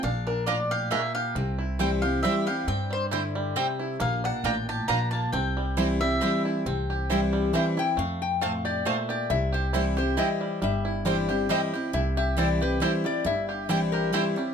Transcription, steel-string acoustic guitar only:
0.03 A#2
0.47 A2
0.92 A#2
1.36 C3
1.79 E3 G3 C4 E4
2.03 C4 E4
2.24 E3 G3 C4 E4
2.47 C4 E4
2.68 G2
3.13 D3
3.56 C3
4.00 A#2
4.44 A2
4.89 A#2
5.33 C3
5.77 E3 G3 C4 E4
6.01 C4 E4
6.21 E3 G3 C4 E4
6.66 C3
7.11 E3 G3 C4 E4
7.53 E3 G3 C4 E4
7.77 C4 E4
7.99 F2
8.43 A2
8.87 A#2
9.30 C3
9.74 E3 G3 C4 E4
9.97 C4 E4
10.17 E3 G3 C4 E4
10.62 G2
11.05 E3 G3 C4 E4
11.29 C4 E4
11.49 E3 G3 C4 E4
11.74 C4 E4
11.93 C3
12.37 E3 G3 C4 E4
12.60 C4 E4
12.80 E3 G3 C4 E4
13.04 C4 E4
13.24 G2
13.69 E3 G3 C4 E4
14.13 E3 G3 C4 E4
14.36 C4 E4

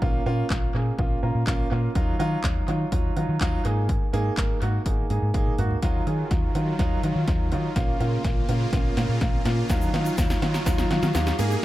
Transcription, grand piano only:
0.02 A#3 C#4 F4
0.26 A#3 C#4 F4
0.74 A#3 C#4 G#4
0.99 A#3 C#4 F4
1.23 A#3 C#4 F4 A#5
1.47 A#3 C#4 F4 F5
1.71 A#3 C#4 F4
1.95 F#3 D#4 F4
2.19 F#3 D#4 F4
2.44 F#3 D#4
2.68 F#3 D#4 F4
2.92 F#3 D#4 F4
3.16 F#3 D#4 F4
3.41 F#3 D#4 F4
3.65 A#3 D#4 G#4
4.13 A#3 D#4 G#4
4.37 A#3 D#4 A#4
4.61 A#3 D#4 F#4
4.86 A#3 D#4 G#4
5.10 A#3 D#4 G#4
5.34 A#3 D#4 G#4
5.58 A#3 D#4 F#4
5.82 F#3 D#4 F4
6.07 F#3 D#4 G#4
6.31 F#3 D#4 F4
6.55 F#3 D#4 F4
6.79 F#3 D#4 F4
7.03 F#3 D#4 F4
7.28 F#3 D#4 F4
7.52 F#3 D#4 F4
7.76 A#3 C#4 F4
8.00 A#3 C#4 F4
8.24 A#3 C#4 F4
8.48 A#3 C#4 F4
8.73 A#3 C#4 F4
8.97 A#3 C#4 F4
9.21 A#3 C#4 F4
9.45 A#3 C#4 F4
9.70 F#3 D#4 F4
9.94 F#3 D#4 F4
10.18 F#3 D#4 F4
10.42 F#3 D#4 F4
10.66 F#3 D#4 F4
10.90 F#3 D#4 F4
11.14 F#3 D#4 F4
11.39 A#3 D#4 G#4

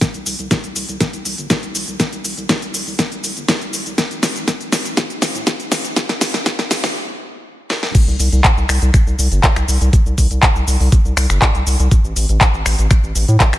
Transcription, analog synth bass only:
0.14 C2
0.26 C2
0.39 C2
0.64 C2
0.76 C2
0.89 C2
1.13 C2
1.25 C2
1.38 G1
1.63 C2
1.75 C2
1.88 C2
2.13 C2
2.25 C2
2.37 C2
2.62 C2
2.74 C2
2.87 C2
3.12 C2
3.24 C2
3.37 G1
3.61 C2
3.73 C2
3.86 C2
4.11 A1
4.23 A1
4.36 A1
4.60 A1
4.72 A1
4.85 A1
5.10 A1
5.22 A1
5.35 A2
5.60 A1
5.72 A1
5.84 A1
6.09 A1
6.21 A1
6.34 A1
6.59 A1
6.71 A1
6.84 A1
8.08 C2
8.20 C2
8.32 C2
8.57 C2
8.69 C2
8.82 C2
9.07 C2
9.19 C2
9.32 G1
9.56 C2
9.68 C2
9.81 C2
10.06 C2
10.18 C2
10.31 C2
10.56 C2
10.68 C2
10.80 C2
11.05 C2
11.17 C2
11.30 G1
11.55 C2
11.67 C2
11.80 C2
12.04 A1
12.16 A1
12.29 A1
12.54 A1
12.66 A1
12.79 A1
13.04 A1
13.15 A1
13.28 A2
13.53 A1

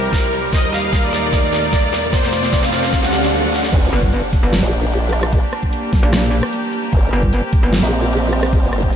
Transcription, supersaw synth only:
Already playing: A#4
0.53 D#5
0.73 F5
1.03 D5
1.43 D5
2.13 C5
2.33 D5
2.63 F5
3.03 F#5

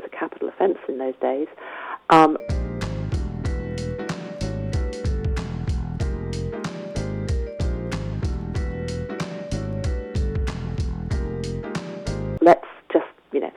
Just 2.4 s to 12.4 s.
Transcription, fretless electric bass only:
2.49 A#1
2.81 G#1
3.12 E1
3.45 E1
4.41 G#1
5.05 G1
5.37 E1
6.00 F1
6.96 G#1
7.60 A#1
7.92 G#1
8.23 E1
8.56 E1
9.52 G#1
10.15 G1
10.47 E1
10.78 E1
11.11 F1
12.07 G#1

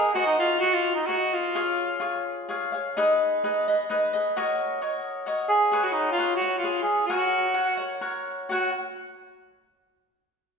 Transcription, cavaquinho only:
Already playing: A#4 D#5 F#5
0.15 F#4 G#4 C5 D#5
0.62 F#4 G#4 C5 D#5
1.09 F#4 G#4 C5 D#5
1.55 F4 G#4 C#5 F5
2.00 F4 G#4 C#5 F5
2.49 F4 G#4 C#5 F5
2.72 G#4 C#5 F5
2.97 D#4 G#4 B4 D#5
3.44 D#4 G#4 B4 D#5
3.68 G#4 B4 D#5
3.89 D#4 G#4 B4 D#5
4.13 G#4 B4 D#5
4.36 F#4 A#4 C#5 D#5
4.81 F#4 A#4 C#5 D#5
5.26 F#4 A#4 C#5 D#5
5.72 G#4 B4 C#5 F#5
6.17 G#4 B4 C#5 F#5
6.41 B4 C#5 F#5
6.64 G#4 B4 C#5 F5
7.09 F#4 A#4 C#5 F#5
7.54 F#4 A#4 C#5 F#5
7.77 A#4 C#5 F#5
8.01 F#4 A#4 C#5 F#5
8.49 F#4 A#4 C#5 F#5

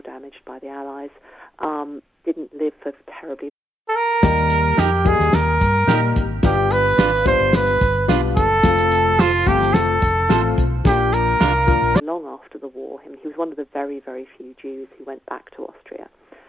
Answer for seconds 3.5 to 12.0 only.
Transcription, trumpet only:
3.88 A4
3.96 A#4
4.79 G4
5.07 G#4
5.34 A#4
6.46 G4
6.72 B4
7.27 C5
7.56 B4
8.37 A4
9.20 F4
9.47 G4
9.74 A4
10.87 G4
11.14 A#4
11.96 D5

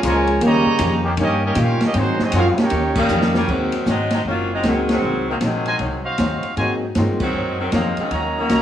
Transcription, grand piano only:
3.48 G#3 A#3 C4 D#4 F#4
4.64 G#3 A#3 C4 D#4 F#4
6.57 G#3 A#3 C4 D#4 F#4
6.96 G#3 A#3 C4 D#4 F4

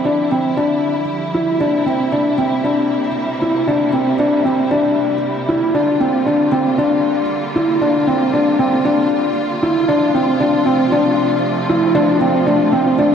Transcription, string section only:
Already playing: D3 F3 G3 E4
1.61 C3 A#3
5.75 D3 A#3 F4
9.89 C3 F3 A3

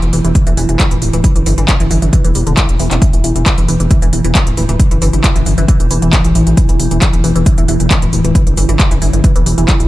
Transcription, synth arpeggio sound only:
0.02 E3
0.13 E3
0.25 E3
0.35 E3
0.47 E3
0.57 E3
0.69 E3
0.80 E3
0.91 E3
1.02 E3
1.13 E3
1.24 E3
1.36 E3
1.46 E3
1.58 E3
1.68 E3
1.80 E3
1.91 E3
2.02 E3
2.13 E3
2.24 E3
2.35 G3
2.47 D3
2.57 E3
2.79 E3
2.91 C4
3.02 E3
3.13 E3
3.24 E3
3.36 E3
3.46 E3
3.58 E3
3.68 E3
3.80 E3
3.91 E3
4.02 E3
4.13 E3
4.24 E3
4.35 E3
4.47 E3
4.57 E3
4.69 E3
4.80 E3
4.91 E3
5.02 E3
5.13 E3
5.24 E3
5.36 E3
5.46 E3
5.58 E3
5.68 E3
5.80 E3
5.91 E3
6.02 E3
6.13 E3
6.24 E3
6.35 E3
6.47 E3
6.57 E3
6.69 E3
6.79 E3
6.91 E3
7.02 E3
7.13 E3
7.24 E3
7.36 E3
7.46 E3
7.58 E3
7.68 E3
7.80 E3
7.91 E3
8.02 E3
8.13 E3
8.25 E3
8.35 E3
8.47 E3
8.57 E3
8.69 E3
8.79 E3
8.91 E3
9.02 E3
9.13 E3
9.24 E3
9.36 E3
9.46 E3
9.58 E3
9.68 E3
9.80 E3

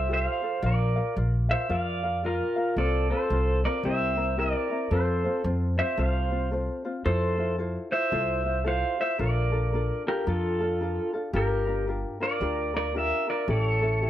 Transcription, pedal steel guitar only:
Already playing: E5
0.13 C5 F5
0.66 A#4 D5
1.51 C5 E5
1.72 D5 F5
2.26 F4 A#4
2.78 A4 D5
3.10 A4 C5
3.65 A#4 D5
3.85 C5 E5
4.39 A#4 D5
4.92 A4 C5
5.79 C5 E5
5.99 C5 F5
7.06 A4 C5
7.92 C5 E5
8.68 C5 F5
9.01 C5 E5
9.20 A#4 D5
10.08 G4 A#4
10.28 F4 A4
11.36 G4 A#4
12.23 A#4 D5
12.77 A#4 D5
12.97 A#4 E5
13.30 A#4 D5
13.50 A4 D5
13.61 C#5

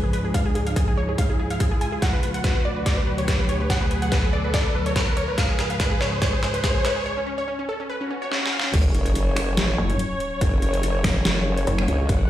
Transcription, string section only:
Already playing: C#2 G#2 F3
2.02 D2 B2 F#3
5.38 C#2 G#2 F3
8.73 F#3 C#4 C#5
12.09 F#5

